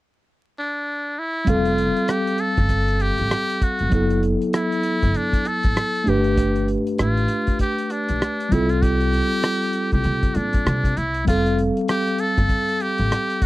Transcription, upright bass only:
1.48 F1
2.58 G1
3.20 A1
3.81 F1
3.92 F#1
5.03 G1
5.65 A1
6.07 G1
6.99 A1
8.10 B1
8.52 C2
9.93 C2
10.05 C3
10.36 A#2
10.66 C3
10.97 C2
11.28 F1
12.38 G1
12.99 A1

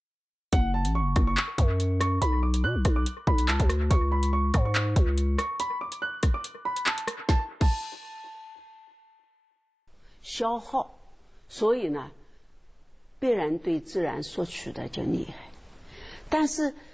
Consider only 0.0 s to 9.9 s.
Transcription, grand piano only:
0.53 F#5
0.74 A5
0.95 C#6
1.27 C#6
2.01 C#6
2.22 B5
2.43 D6
2.64 F#6
2.96 D6
3.27 B5
3.48 A5
3.90 C#6
4.12 B5
4.33 C#6
4.65 C#6
5.39 C#6
5.60 B5
5.81 D6
6.02 F#6
6.34 D6
6.65 B5
6.86 A5
7.29 A5
7.61 A5

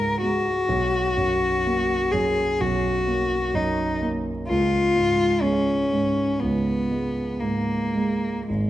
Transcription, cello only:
Already playing: A#4
0.22 F#4
2.12 G#4
2.61 F#4
3.55 D#4
4.48 F4
5.42 C#4
6.39 B3
7.40 A#3
8.48 G#3

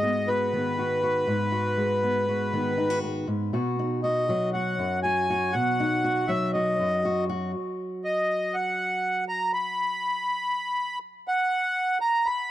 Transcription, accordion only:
Already playing: D#5
0.28 B4
4.03 D#5
4.53 F#5
5.03 G#5
5.52 F#5
6.28 E5
6.53 D#5
8.04 D#5
8.54 F#5
9.29 A#5
9.53 B5
11.28 F#5
12.01 A#5
12.26 B5

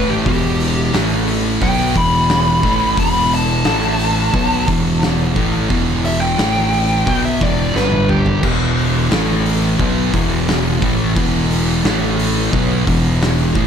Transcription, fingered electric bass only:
Already playing: A1
0.26 E1
0.94 A1
1.62 B1
1.96 E1
2.63 A1
2.98 E1
3.66 A1
4.34 B1
4.69 E1
5.36 A1
5.71 E1
6.39 A1
7.07 B1
7.42 E1
7.75 G1
8.43 E1
9.11 A1
9.80 B1
10.14 E1
10.83 A1
11.17 E1
11.85 A1
12.53 B1
12.88 E1
13.56 A1

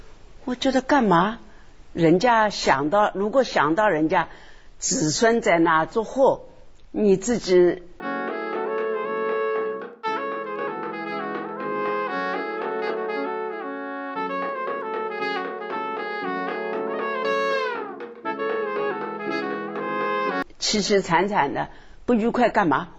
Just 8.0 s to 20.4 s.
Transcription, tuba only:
8.00 F#1
8.52 C#2
9.03 F#1
9.55 C2
10.06 C#2
10.58 G#1
11.10 C#2
11.60 G#1
12.11 F#2
12.62 C#2
14.16 F#2
14.67 C#2
15.19 F#2
15.70 C#2
16.21 F#2
16.71 C#2
17.22 F#2
17.73 C#2
18.23 C#2
18.74 G#1
19.25 C#2
19.76 G#1
20.25 F#2

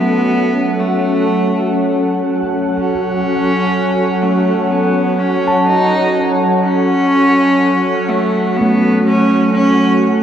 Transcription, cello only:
Already playing: B3
0.79 A3
2.78 C#4
4.22 A3
4.71 B3
5.19 C#4
5.66 D#4
6.63 C#4
8.08 A3
8.57 B3
9.06 C#4
9.53 C#4

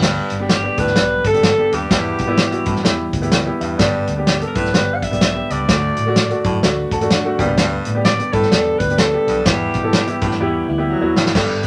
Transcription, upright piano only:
Already playing: B3 D4 G4
0.40 B3 D4 G4
0.63 B3 D4 G4
0.96 B3 D4 G4
1.33 B3 D4 G4
1.58 B3 D4 G4
1.90 B3 E4 G4
2.27 B3 E4 G4
2.51 B3 E4 F#4
2.84 B3 E4 G4
3.22 B3 E4 G4
3.32 G5
3.45 B3 E4 G4
3.61 E5
3.78 B3 D4 G4
4.17 B3 D4 G4
4.40 B3 D4 A4
4.73 B3 D4 G4
5.11 B3 D4 G4
5.34 B3 D4 G4
5.68 A3 D4 F#4
6.06 A3 D4 F#4
6.30 A3 D4 F#4
6.63 A3 D4 F#4
6.92 A5
7.01 A3 D4 F#4
7.11 F#5
7.25 A3 D4 F#4
7.38 A#3 D4 G4 G5
7.44 B3
7.95 B3 D4 G4
8.19 B3 D4 G4
8.51 B3 D4 G4
8.89 B3 D4 G4
9.13 B3 D4 G4
9.45 B3 E4 G4
9.83 B3 E4 A4
10.07 B3 E4 G4
10.40 B3 E4 G4
10.78 B3 E4 G4
11.01 B3 E4 F#4
11.34 D3 G3 B3 G4

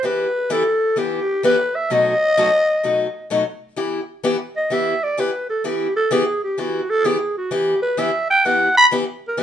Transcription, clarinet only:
0.05 B4
0.52 A4
0.98 G4
1.45 B4
1.75 E5
1.92 D#5
4.57 D#5
4.73 E5
5.04 D5
5.20 B4
5.50 A4
5.65 G4
5.96 A4
6.13 G#4
6.44 G4
6.60 F#4
6.90 A4
7.06 G#4
7.37 F#4
7.53 G4
7.82 B4
7.99 E5
8.30 G5
8.46 F#5
8.78 B5
9.28 A#4
9.39 B4

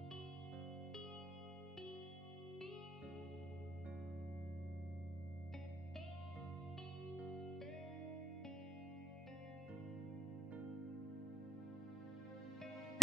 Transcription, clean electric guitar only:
Already playing: F4
0.11 F#4
0.94 G#4
1.78 F#4
2.61 G#4
4.18 F#4
5.54 C#4
5.96 F4
6.78 F#4
7.61 D#4
8.45 C#4
9.27 C4
12.62 D#4

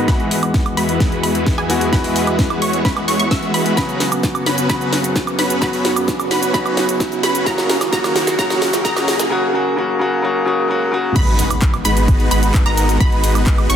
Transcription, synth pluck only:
0.08 B5
0.77 B5
1.23 B5
1.58 G#5
1.93 B5
2.62 C#6
2.85 B5
3.08 C#6
3.19 C#6
3.31 E6
3.54 B5
3.77 B5
4.46 B5
4.70 B5
5.39 B5
5.62 B5
6.31 B5
6.54 B5
7.23 B5
7.46 A#5
7.93 A#5
8.39 A#5
8.85 A#5
11.16 B5
11.85 B5
12.31 B5
12.66 A#5
13.00 B5
13.70 C#6

